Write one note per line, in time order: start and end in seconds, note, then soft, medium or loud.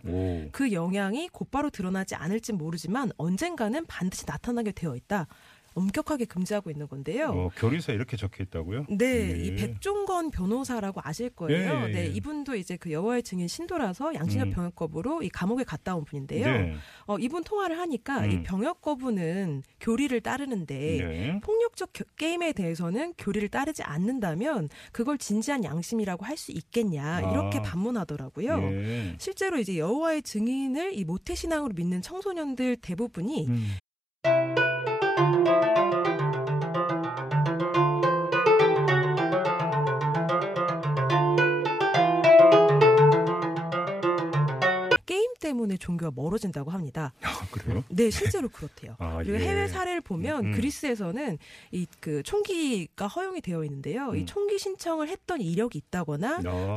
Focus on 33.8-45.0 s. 34.24 34.92 C3 medium
34.24 34.55 E4 medium
34.57 34.86 B4 loud
34.86 35.01 A4 medium
35.02 35.17 G4 medium
35.17 35.32 D3 medium
35.17 35.45 F4 medium
35.33 35.47 E3 medium
35.46 35.62 F3 medium
35.46 35.75 E4 medium
35.62 35.76 A3 medium
35.76 35.91 G3 medium
35.76 36.04 F4 medium
35.92 36.05 F3 medium
36.05 36.18 E3 medium
36.05 37.58 G4 medium
36.19 36.33 D3 medium
36.33 36.46 C3 medium
36.47 36.61 D3 medium
36.61 36.75 E3 medium
36.74 36.89 F3 medium
36.89 37.03 E3 medium
37.04 37.18 B2 medium
37.17 37.31 C3 medium
37.31 37.45 D3 medium
37.46 37.61 E3 medium
37.60 37.75 F3 medium
37.74 37.96 D3 medium
37.74 38.03 F4 medium
38.03 38.24 E3 medium
38.03 38.31 C5 medium
38.32 38.54 F3 medium
38.32 38.46 B4 medium
38.46 38.61 A4 medium
38.59 38.75 E3 medium
38.59 38.87 G4 loud
38.76 38.88 D3 medium
38.88 39.03 C#3 medium
38.88 39.16 F#4 loud
39.03 39.17 D3 medium
39.17 39.31 E3 medium
39.17 39.44 G4 medium
39.32 39.45 F#3 medium
39.45 39.59 F3 medium
39.45 40.94 A4 medium
39.60 39.72 E3 medium
39.72 39.86 D3 medium
39.87 40.00 C3 medium
40.01 40.14 D3 medium
40.14 40.28 E3 medium
40.29 40.41 F3 medium
40.41 40.55 G3 medium
40.56 40.69 F3 medium
40.68 40.83 E3 medium
40.83 40.96 D3 medium
40.97 41.11 C3 medium
41.10 41.73 D3 medium
41.10 41.38 F4 medium
41.38 41.65 B4 loud
41.65 41.80 A4 loud
41.80 41.96 G4 loud
41.94 42.27 E3 medium
41.94 42.23 F4 loud
42.24 42.53 E4 loud
42.39 42.54 F3 medium
42.52 42.68 E3 medium
42.52 42.81 G#4 loud
42.68 42.82 D3 medium
42.81 42.97 C3 medium
42.81 44.40 A4 loud
42.97 43.11 D3 loud
43.12 43.27 E3 loud
43.27 43.41 F3 medium
43.42 43.55 E3 medium
43.56 43.71 E3 medium
43.72 43.86 F3 medium
43.87 44.01 G3 medium
44.03 44.16 F3 medium
44.18 44.31 E3 medium
44.33 44.46 D3 medium
44.48 44.61 C3 medium
44.62 44.96 F#3 medium
44.62 44.90 F#4 loud
44.91 44.96 B4 loud